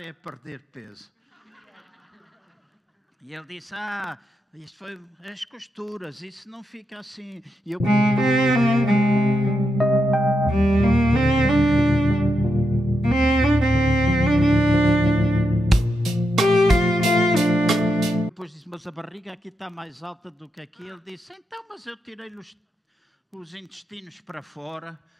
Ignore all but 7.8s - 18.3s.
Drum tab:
HH |--------|--------|--------|xxxxxxxx|
SD |--------|--------|--------|--r---r-|
BD |--------|--------|--------|o--o----|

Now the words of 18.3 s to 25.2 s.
depois disse: Mas a barriga aqui está mais alta do que aqui. Ele disse: Então, mas eu tirei os, os intestinos para fora,